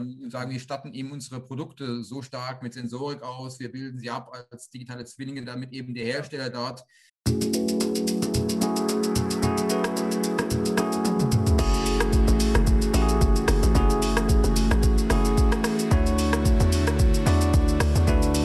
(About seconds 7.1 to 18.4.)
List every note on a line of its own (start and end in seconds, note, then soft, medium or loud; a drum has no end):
7.26 11.55 F#3 medium
7.26 7.48 A3 medium
7.26 11.55 A3 medium
7.26 7.49 C#4 medium
7.26 11.55 E4 medium
7.26 7.49 E4 medium
7.26 7.49 F#4 medium
7.26 11.55 G#4 medium
7.26 7.49 G#4 medium
7.26 low conga medium
7.26 shaker medium
7.41 low bongo medium
7.41 shaker medium
7.53 8.40 A3 medium
7.53 8.40 C#4 medium
7.53 8.41 E4 medium
7.53 8.41 F#4 medium
7.53 8.41 B4 medium
7.53 shaker medium
7.68 shaker medium
7.80 high bongo medium
7.80 shaker medium
7.95 shaker soft
8.08 shaker medium
8.22 low bongo medium
8.22 shaker soft
8.34 low conga medium
8.34 shaker medium
8.49 shaker medium
8.61 9.27 A3 medium
8.61 9.27 C#4 medium
8.61 9.28 E4 medium
8.61 9.28 F#4 medium
8.61 9.28 G#4 medium
8.61 low bongo medium
8.61 shaker medium
8.76 shaker medium
8.89 high bongo medium
8.89 shaker medium
9.03 shaker medium
9.16 low conga medium
9.16 shaker medium
9.31 shaker medium
9.42 9.65 A3 medium
9.42 9.65 C#4 medium
9.42 9.65 E4 medium
9.42 9.65 F#4 medium
9.42 9.66 G#4 medium
9.42 low conga medium
9.42 shaker medium
9.57 low bongo medium
9.57 shaker medium
9.69 10.56 A3 medium
9.69 10.57 C#4 medium
9.69 10.57 E4 medium
9.69 10.57 F#4 medium
9.69 10.57 B4 medium
9.69 shaker medium
9.84 cross-stick loud
9.84 shaker medium
9.97 high bongo medium
9.97 shaker medium
10.12 shaker medium
10.24 shaker medium
10.38 cross-stick medium
10.38 low bongo medium
10.38 shaker soft
10.50 low conga medium
10.50 shaker medium
10.66 shaker medium
10.77 11.43 A3 medium
10.77 11.44 C#4 medium
10.77 11.44 E4 medium
10.77 11.44 F#4 medium
10.77 11.44 G#4 medium
10.77 cross-stick medium
10.77 low bongo medium
10.77 shaker medium
10.92 shaker medium
11.05 high tom medium
11.05 high bongo medium
11.05 shaker medium
11.20 mid tom medium
11.20 shaker soft
11.32 mid tom medium
11.32 low conga medium
11.32 shaker medium
11.47 floor tom medium
11.47 shaker medium
11.58 12.24 F#1 loud
11.58 15.87 E3 medium
11.58 12.46 A3 medium
11.58 18.45 A3 medium
11.58 12.46 C#4 medium
11.58 12.46 E4 medium
11.58 18.45 F#4 medium
11.58 12.46 F#4 medium
11.58 15.87 G#4 medium
11.58 12.47 G#4 medium
11.58 kick loud
11.58 crash loud
11.58 shaker medium
11.74 shaker medium
11.86 open hi-hat medium
11.86 shaker loud
12.00 cross-stick loud
12.00 shaker medium
12.13 kick medium
12.13 shaker medium
12.28 12.54 A1 medium
12.28 shaker medium
12.40 open hi-hat medium
12.40 shaker medium
12.55 12.81 F#1 medium
12.55 cross-stick medium
12.55 shaker medium
12.67 kick loud
12.67 shaker medium
12.82 shaker medium
12.93 13.20 A1 loud
12.93 13.60 A3 medium
12.93 13.60 C#4 medium
12.93 13.60 E4 medium
12.93 13.60 F#4 medium
12.93 13.02 G4 medium
12.93 open hi-hat medium
12.93 shaker medium
13.02 13.64 G#4 loud
13.09 shaker medium
13.21 13.47 F#1 medium
13.21 kick loud
13.21 shaker medium
13.36 shaker medium
13.48 13.62 F#1 loud
13.48 cross-stick loud
13.48 open hi-hat medium
13.48 shaker loud
13.63 13.75 A1 medium
13.63 shaker medium
13.75 14.41 F#1 loud
13.75 14.62 A3 medium
13.75 14.62 C#4 medium
13.75 14.62 E4 medium
13.75 14.63 F#4 medium
13.75 14.63 G#4 medium
13.75 kick loud
13.75 shaker medium
13.90 shaker medium
14.02 open hi-hat medium
14.02 shaker loud
14.17 cross-stick loud
14.17 shaker medium
14.29 kick medium
14.29 shaker medium
14.44 14.70 F#1 loud
14.44 shaker medium
14.56 open hi-hat medium
14.56 shaker medium
14.71 14.97 A1 medium
14.71 cross-stick medium
14.71 shaker medium
14.83 kick loud
14.83 shaker medium
14.98 shaker medium
15.10 15.36 F#1 medium
15.10 15.76 A3 medium
15.10 15.76 C#4 medium
15.10 15.76 E4 medium
15.10 15.77 F#4 medium
15.10 15.77 G#4 medium
15.10 cross-stick medium
15.10 open hi-hat medium
15.10 shaker medium
15.25 shaker medium
15.38 kick loud
15.38 shaker medium
15.52 cross-stick loud
15.52 shaker medium
15.64 cross-stick loud
15.64 open hi-hat medium
15.64 shaker medium
15.79 shaker medium
15.91 16.57 D2 loud
15.91 18.45 D3 medium
15.91 16.78 A3 medium
15.91 18.45 D4 medium
15.91 16.78 D4 medium
15.91 16.79 E4 medium
15.91 16.79 F#4 medium
15.91 16.79 C#5 loud
15.91 kick loud
15.91 shaker medium
16.06 shaker medium
16.19 open hi-hat medium
16.19 shaker loud
16.33 cross-stick loud
16.33 shaker medium
16.45 kick medium
16.45 shaker medium
16.60 16.89 E2 medium
16.60 shaker medium
16.72 open hi-hat medium
16.72 shaker medium
16.87 17.13 D2 medium
16.87 cross-stick medium
16.87 shaker medium
16.99 kick loud
16.99 shaker medium
17.14 shaker medium
17.26 17.52 E2 loud
17.26 17.92 A3 medium
17.26 17.92 D4 medium
17.26 17.93 E4 medium
17.26 17.93 F#4 medium
17.26 17.93 D5 loud
17.26 open hi-hat medium
17.26 shaker medium
17.41 shaker medium
17.54 17.80 D2 medium
17.54 kick loud
17.54 shaker medium
17.68 shaker medium
17.80 17.95 D2 loud
17.80 cross-stick loud
17.80 open hi-hat medium
17.80 shaker medium
17.95 18.09 E2 medium
17.95 shaker medium
18.07 18.45 D2 loud
18.07 18.45 A3 medium
18.07 18.45 D4 medium
18.07 18.45 E4 medium
18.07 18.45 F#4 medium
18.07 18.45 B4 medium
18.07 kick loud
18.07 shaker medium
18.23 shaker medium
18.35 open hi-hat medium
18.35 shaker loud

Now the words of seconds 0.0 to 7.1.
ähm, und sagen, wir statten eben unsere Produkte so stark mit Sensorik aus, wir bilden sie ab als digitale Zwillinge, damit eben der Hersteller dort